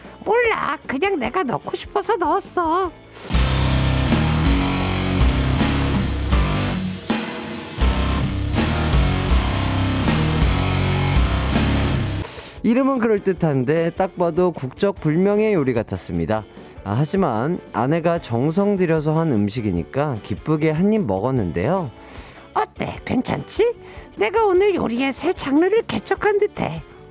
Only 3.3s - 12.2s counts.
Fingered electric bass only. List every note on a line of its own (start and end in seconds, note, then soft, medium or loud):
3.35 4.05 C1 loud
4.09 4.44 D#1 loud
4.47 5.17 F#1 medium
5.21 5.56 C1 loud
5.58 5.93 C#1 loud
5.96 6.30 C1 medium
6.33 6.67 G1 loud
7.82 8.16 C1 medium
8.19 8.54 C1 medium
8.57 8.91 D#1 loud
8.94 9.28 F#1 loud
9.30 10.01 C1 loud
10.05 10.39 D#1 loud
10.41 11.12 F#1 loud
11.16 11.51 C1 loud
11.53 11.88 C#1 loud
11.90 12.22 C1 medium